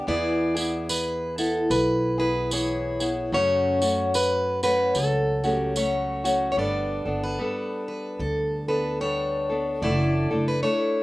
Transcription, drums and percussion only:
0.57 tambourine medium
0.89 tambourine medium
1.38 tambourine medium
1.71 tambourine medium
2.51 tambourine medium
3.00 tambourine medium
3.82 tambourine medium
4.14 tambourine medium
4.63 tambourine medium
4.95 tambourine medium
5.44 tambourine soft
5.76 tambourine medium
6.25 tambourine medium

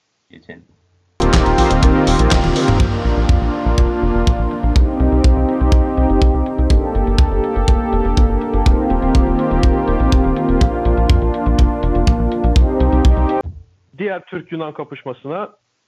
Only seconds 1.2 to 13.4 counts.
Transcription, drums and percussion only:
1.22 closed hi-hat medium
1.34 kick loud
1.34 snare loud
1.34 clap loud
1.34 closed hi-hat medium
1.46 closed hi-hat soft
1.58 kick medium
1.58 snare medium
1.58 open hi-hat loud
1.71 closed hi-hat medium
1.83 kick loud
1.83 closed hi-hat medium
2.07 open hi-hat loud
2.19 closed hi-hat medium
2.31 kick loud
2.31 snare loud
2.31 clap loud
2.31 closed hi-hat medium
2.31 high tom medium
2.44 closed hi-hat soft
2.44 high tom medium
2.56 open hi-hat loud
2.68 closed hi-hat medium
2.68 mid tom medium
2.80 kick loud
3.05 closed hi-hat medium
3.17 closed hi-hat medium
3.29 kick loud
3.41 closed hi-hat soft
3.54 closed hi-hat medium
3.66 closed hi-hat medium
3.78 kick loud
4.02 closed hi-hat medium
4.15 closed hi-hat medium
4.27 kick loud
4.27 closed hi-hat medium
4.51 closed hi-hat medium
4.63 closed hi-hat medium
4.75 kick loud
4.75 closed hi-hat medium
5.00 closed hi-hat medium
5.12 closed hi-hat soft
5.24 kick loud
5.24 closed hi-hat medium
5.36 closed hi-hat soft
5.49 closed hi-hat medium
5.61 closed hi-hat medium
5.72 kick loud
5.97 closed hi-hat medium
6.10 closed hi-hat soft
6.22 kick loud
6.22 closed hi-hat medium
6.46 closed hi-hat medium
6.58 closed hi-hat medium
6.70 kick loud
6.70 closed hi-hat medium
6.95 closed hi-hat medium
7.07 closed hi-hat soft
7.18 kick loud
7.18 closed hi-hat medium
7.32 closed hi-hat soft
7.44 closed hi-hat medium
7.56 closed hi-hat soft
7.68 kick loud
7.68 closed hi-hat medium
7.93 closed hi-hat medium
8.05 closed hi-hat soft
8.17 kick loud
8.17 closed hi-hat medium
8.41 closed hi-hat medium
8.53 closed hi-hat soft
8.66 kick loud
8.66 closed hi-hat medium
8.90 closed hi-hat medium
9.02 closed hi-hat soft
9.14 kick loud
9.14 closed hi-hat medium
9.27 closed hi-hat soft
9.39 closed hi-hat medium
9.51 closed hi-hat soft
9.63 kick loud
9.63 closed hi-hat medium
9.88 closed hi-hat medium
10.00 closed hi-hat soft
10.12 kick loud
10.12 closed hi-hat medium
10.24 closed hi-hat soft
10.36 closed hi-hat medium
10.49 closed hi-hat soft
10.61 kick loud
10.61 closed hi-hat medium
10.85 closed hi-hat medium
10.97 closed hi-hat soft
11.10 kick loud
11.10 closed hi-hat medium
11.22 closed hi-hat soft
11.34 closed hi-hat medium
11.46 closed hi-hat soft
11.58 kick loud
11.58 closed hi-hat medium
11.83 closed hi-hat medium
11.95 closed hi-hat soft
12.07 kick loud
12.07 closed hi-hat medium
12.32 closed hi-hat medium
12.44 closed hi-hat soft
12.56 kick loud
12.56 closed hi-hat medium
12.80 closed hi-hat medium
12.93 closed hi-hat soft
13.05 kick loud
13.05 closed hi-hat medium
13.17 closed hi-hat soft
13.29 closed hi-hat medium

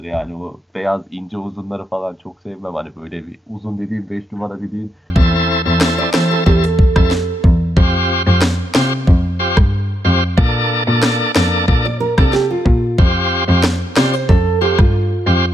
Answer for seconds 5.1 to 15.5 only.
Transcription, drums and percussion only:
5.16 kick loud
5.81 cross-stick medium
5.81 snare loud
6.14 cross-stick medium
6.14 snare loud
6.46 kick medium
6.79 kick loud
6.96 kick loud
6.96 cross-stick loud
7.11 snare medium
7.44 kick medium
7.77 kick loud
8.42 cross-stick medium
8.42 snare loud
8.75 cross-stick medium
8.75 snare loud
9.07 kick medium
9.57 kick medium
9.57 cross-stick loud
10.38 kick loud
11.03 cross-stick medium
11.03 snare loud
11.36 cross-stick medium
11.36 snare loud
11.68 kick medium
12.18 kick medium
12.18 cross-stick loud
12.33 snare medium
12.66 kick medium
12.98 kick loud
13.63 cross-stick medium
13.63 snare loud
13.97 cross-stick medium
13.97 snare loud
14.29 kick medium
14.79 kick loud
14.79 cross-stick medium

